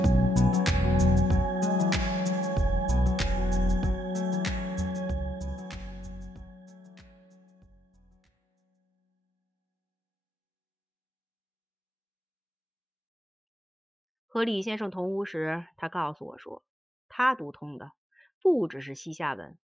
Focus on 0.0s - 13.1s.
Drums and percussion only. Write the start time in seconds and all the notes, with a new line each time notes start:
0.04 kick, shaker
0.37 shaker
0.54 shaker
0.67 kick, clap, shaker
0.99 udu, shaker
1.17 shaker
1.30 kick, shaker
1.63 shaker
1.80 shaker
1.93 kick, clap, shaker
2.26 shaker
2.43 shaker
2.57 kick, shaker
2.89 shaker
3.06 shaker
3.20 kick, clap, shaker
3.52 shaker
3.69 shaker
3.83 kick, shaker
4.16 shaker
4.33 shaker
4.46 kick, clap, shaker
4.78 udu, shaker
4.95 shaker
5.09 kick, shaker
5.41 shaker
5.58 shaker
5.72 kick, clap, shaker
6.04 udu, shaker
6.21 shaker
6.36 kick, shaker
6.68 shaker
6.85 shaker
6.99 kick, clap, shaker
7.31 shaker
7.48 shaker
7.62 kick, shaker
7.94 shaker
8.12 shaker
8.25 kick, clap, shaker
8.57 shaker
8.75 shaker